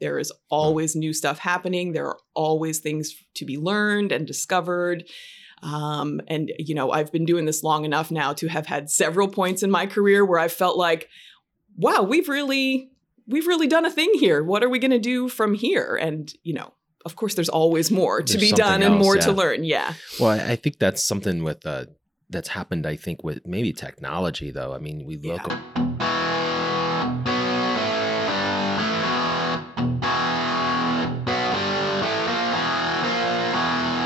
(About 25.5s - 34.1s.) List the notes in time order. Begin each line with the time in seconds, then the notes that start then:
25.76 E2 B2
26.01 E2 B2 E3
27.02 E2 B2
27.26 B2 F#3 B3
27.76 A2 E3 A3
28.28 G2 D3 G3
28.78 A2 E3 A3
29.03 E2 B2 E3
29.78 E2 B2
30.02 E2 B2 E3
31.02 E2 B2
31.27 B2 F#3 B3
31.52 G2 D3 G3
32.02 A2 E3 A3
32.28 A#2 F3 A#3
32.53 E2 B2 E3
33.03 A#2 F3 A#3
33.52 E2 B2 E3